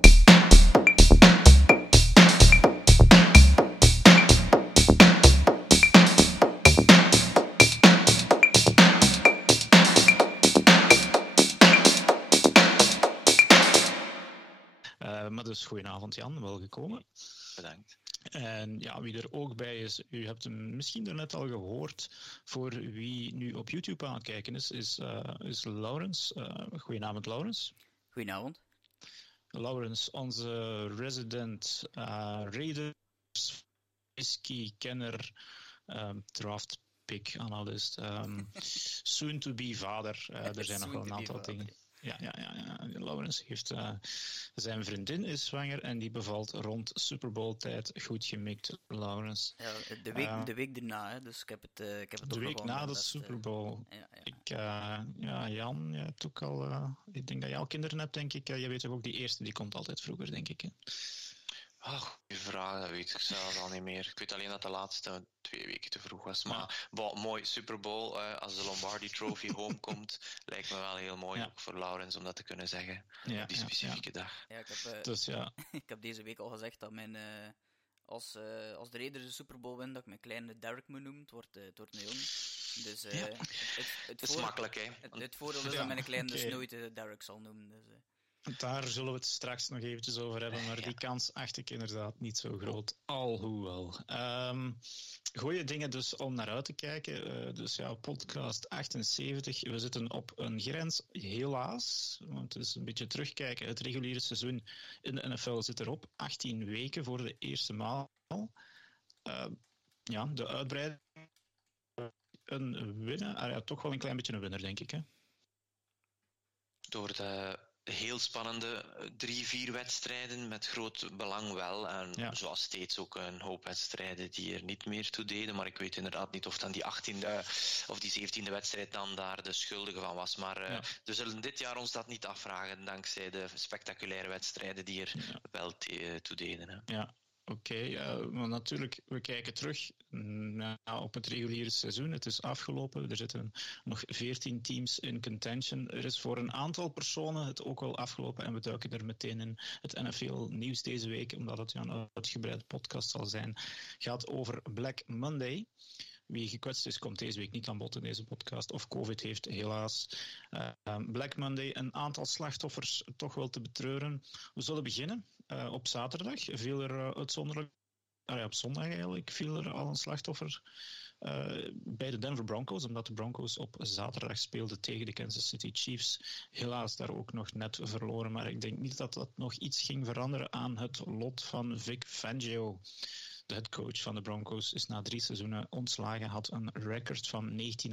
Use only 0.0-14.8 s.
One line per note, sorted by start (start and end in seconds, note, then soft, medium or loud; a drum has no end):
0.04 0.23 D#1 loud
0.04 open hi-hat loud
0.04 claves soft
0.28 kick loud
0.28 snare medium
0.51 0.70 D#1 loud
0.51 open hi-hat medium
0.75 kick loud
0.87 claves medium
0.98 1.08 D#1 medium
0.98 open hi-hat medium
1.11 1.29 D#1 medium
1.22 kick loud
1.22 snare loud
1.46 1.64 C#2 medium
1.46 open hi-hat loud
1.69 kick loud
1.69 claves soft
1.93 2.12 D#1 loud
1.93 open hi-hat loud
2.17 kick loud
2.17 snare loud
2.29 open hi-hat medium
2.40 2.59 D#1 loud
2.40 open hi-hat loud
2.52 claves soft
2.64 kick loud
2.87 2.97 D#1 medium
2.87 open hi-hat loud
3.00 3.18 D#1 medium
3.11 kick loud
3.11 snare loud
3.35 3.53 C#2 medium
3.35 open hi-hat loud
3.35 claves soft
3.58 kick loud
3.82 4.01 D#1 loud
3.82 open hi-hat loud
4.05 kick loud
4.05 snare loud
4.18 claves soft
4.29 4.48 D#1 medium
4.29 open hi-hat loud
4.53 kick loud
4.76 4.86 D#1 medium
4.76 open hi-hat loud
4.88 5.07 D#1 medium
5.00 kick loud
5.00 snare loud
5.00 claves soft
5.23 5.42 C#2 medium
5.23 open hi-hat loud
5.47 kick loud
5.71 5.90 D#1 loud
5.71 open hi-hat loud
5.83 claves soft
5.94 kick loud
5.94 snare medium
6.07 open hi-hat medium
6.18 6.37 D#1 loud
6.18 open hi-hat loud
6.42 kick loud
6.65 6.75 D#2 medium
6.65 open hi-hat loud
6.65 claves soft
6.77 6.96 D#1 medium
6.89 kick loud
6.89 snare loud
7.12 7.31 D#1 medium
7.12 open hi-hat loud
7.36 kick loud
7.36 closed hi-hat soft
7.60 7.78 D#1 loud
7.60 open hi-hat loud
7.60 claves soft
7.72 closed hi-hat soft
7.83 kick loud
7.83 snare loud
7.83 closed hi-hat soft
8.07 8.26 D#1 medium
8.07 open hi-hat loud
8.19 closed hi-hat soft
8.31 kick loud
8.31 closed hi-hat soft
8.43 claves medium
8.54 8.64 D#1 medium
8.54 open hi-hat loud
8.66 8.85 D#1 medium
8.66 closed hi-hat soft
8.78 kick loud
8.78 snare medium
8.78 closed hi-hat soft
9.02 9.20 C#2 medium
9.02 open hi-hat loud
9.14 closed hi-hat soft
9.25 kick loud
9.25 closed hi-hat soft
9.25 claves medium
9.49 9.67 D#1 loud
9.49 open hi-hat loud
9.61 closed hi-hat soft
9.72 kick loud
9.72 snare medium
9.72 closed hi-hat soft
9.85 open hi-hat medium
9.96 10.15 D#1 loud
9.96 open hi-hat medium
10.08 closed hi-hat soft
10.08 claves medium
10.20 kick loud
10.20 closed hi-hat soft
10.43 10.53 D#1 medium
10.43 open hi-hat loud
10.55 10.74 D#1 medium
10.55 closed hi-hat soft
10.67 kick loud
10.67 snare medium
10.67 closed hi-hat soft
10.90 11.09 C#2 loud
10.90 open hi-hat loud
10.90 claves medium
11.03 closed hi-hat soft
11.14 kick loud
11.14 closed hi-hat soft
11.38 11.56 D#1 loud
11.38 open hi-hat loud
11.50 closed hi-hat soft
11.61 kick loud
11.61 snare loud
11.61 closed hi-hat soft
11.73 claves medium
11.85 12.04 D#1 loud
11.85 open hi-hat loud
11.97 closed hi-hat soft
12.08 kick loud
12.08 closed hi-hat soft
12.32 12.42 D#1 medium
12.32 open hi-hat loud
12.44 12.63 D#1 medium
12.44 closed hi-hat soft
12.56 kick loud
12.56 snare loud
12.56 closed hi-hat soft
12.56 claves medium
12.79 12.98 C#2 medium
12.79 open hi-hat loud
12.92 closed hi-hat soft
13.03 kick loud
13.03 closed hi-hat soft
13.27 13.45 D#1 loud
13.27 open hi-hat loud
13.39 closed hi-hat soft
13.39 claves medium
13.50 kick loud
13.50 snare loud
13.50 closed hi-hat soft
13.63 open hi-hat medium
13.74 13.93 D#1 loud
13.74 open hi-hat loud
13.86 closed hi-hat soft